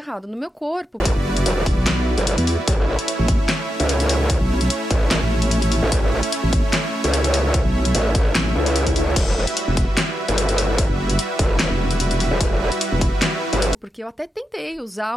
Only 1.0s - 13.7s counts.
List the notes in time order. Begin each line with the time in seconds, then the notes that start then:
Already playing: G1 G3 E4 F#4 B4 D5
1.05 kick, closed hi-hat
1.16 F#1
1.37 closed hi-hat
1.46 E1, closed hi-hat
1.66 E1, kick, open hi-hat
1.77 B1
1.86 snare, clap, closed hi-hat
2.18 G1, closed hi-hat
2.27 closed hi-hat
2.38 E2, closed hi-hat
2.47 open hi-hat
2.67 A1 A3 C#4 C#5 E5, kick, closed hi-hat
2.99 closed hi-hat
3.08 closed hi-hat
3.19 A1
3.28 kick, closed hi-hat
3.49 snare, clap, closed hi-hat
3.80 C#2, closed hi-hat
3.89 closed hi-hat
4.00 closed hi-hat
4.09 open hi-hat
4.30 kick, closed hi-hat
4.41 B1
4.61 closed hi-hat
4.70 closed hi-hat
4.91 A1, kick, closed hi-hat
5.11 snare, clap, closed hi-hat
5.22 A1
5.42 closed hi-hat
5.51 closed hi-hat
5.62 closed hi-hat
5.72 open hi-hat
5.83 A1
5.92 A1, kick, closed hi-hat
6.23 closed hi-hat
6.32 closed hi-hat
6.43 A1
6.53 kick, closed hi-hat
6.73 snare, clap, closed hi-hat
7.04 C#2, closed hi-hat
7.14 closed hi-hat
7.24 closed hi-hat
7.34 open hi-hat
7.54 kick, closed hi-hat
7.65 B1
7.85 closed hi-hat
7.95 A1, closed hi-hat
8.15 kick, closed hi-hat
8.35 A1, snare, clap, closed hi-hat, swell
8.55 C#2
8.66 closed hi-hat
8.76 closed hi-hat
8.87 kick, closed hi-hat
8.96 open hi-hat
9.16 E1 G3 E4 F#4 B4, kick, closed hi-hat, crash
9.47 closed hi-hat
9.57 closed hi-hat
9.68 E1
9.77 kick, closed hi-hat
9.97 snare, clap, closed hi-hat
10.28 G1, closed hi-hat
10.38 closed hi-hat
10.49 closed hi-hat
10.58 open hi-hat
10.78 kick, closed hi-hat
10.89 F#1
11.09 closed hi-hat
11.19 closed hi-hat
11.39 E1, kick, closed hi-hat
11.59 snare, clap, closed hi-hat
11.70 E1
11.91 closed hi-hat
12.00 closed hi-hat
12.11 closed hi-hat
12.20 open hi-hat
12.31 E1
12.41 E1, kick, closed hi-hat
12.72 closed hi-hat
12.81 closed hi-hat
12.92 E1
13.01 kick, closed hi-hat
13.22 snare, clap, closed hi-hat
13.53 G1, closed hi-hat
13.62 closed hi-hat